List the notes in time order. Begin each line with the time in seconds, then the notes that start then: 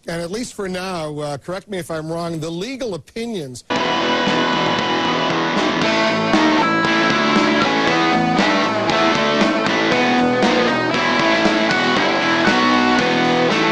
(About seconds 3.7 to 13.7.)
Already playing: G#3 B3 B4
3.76 E1 E2 B2 E3, kick, floor tom
3.98 E1 E2 G#3
4.03 B2 E3
4.25 E1 E2 B3, snare, floor tom
4.29 B2 E3
4.51 E1 G#3, floor tom
4.55 E2 B2 E3
4.66 mid tom
4.78 E1 E2 B2 E3, kick
5.03 E1 B3, floor tom
5.07 E2 B2 E3
5.30 E2 B2 E3, kick
5.55 E1 E2 B2 E3 G#3, snare
5.69 floor tom
5.81 A1 A2 E3 A3, kick, crash
5.86 A4
6.07 A1 A2 E3, open hi-hat
6.33 D#2 D#3 D#4, snare, open hi-hat
6.37 A#3
6.58 A1 A2, open hi-hat
6.62 A2 E3 E4 E5
6.83 A1 A2 E3, kick, open hi-hat
6.87 E3 A3
7.10 D2 D3 A3 D4, kick, open hi-hat
7.36 snare, open hi-hat
7.62 A1 A2 E3 A3 C#4, kick, snare, open hi-hat
7.66 C#5
7.87 E2 E3 B3 E4 B4, kick, open hi-hat
8.11 A1 A2 E3, open hi-hat
8.37 G2 G3 A3 D4 G4, snare, open hi-hat
8.42 A4
8.62 A1 E3, open hi-hat
8.66 A2 E3
8.76 G#4
8.87 E2 E3 B3 E4, kick, open hi-hat
8.91 E3 A3 B3 E4 A4
9.12 D2 D3 A3 D4, kick, open hi-hat
9.17 D3 A3 D4
9.37 A1 A2 E3, snare, open hi-hat
9.43 A2 E3
9.64 A1 A2 E3 A3, kick, snare, open hi-hat
9.69 A2 E3 A3
9.90 E1 B2 E3 B3 B4, kick, open hi-hat
9.94 E2 B2 E3
10.16 E1 E2 B2, open hi-hat
10.42 A#1 A#2 F3 A#3, snare, open hi-hat
10.66 E1 E2 B2 D#4 D#5, open hi-hat
10.91 E1 E4 E5, kick, open hi-hat
10.95 E2 B2 E3
11.19 A1 A2 E3 A3, kick, open hi-hat
11.33 snare
11.45 snare, open hi-hat
11.69 E1 E2 B2 E3 F#4 F#5, kick, snare, crash
11.96 G1 G2 D3 G3 E4 E5, kick
12.20 E1 E2 B2 E3, open hi-hat
12.45 B1 B2 F#3 B3 F#4 F#5, snare, open hi-hat
12.74 open hi-hat
12.98 E1 E2 B2 E3 B3 B4, kick, open hi-hat
13.25 open hi-hat
13.50 A1 A2 E3 A3 A4, snare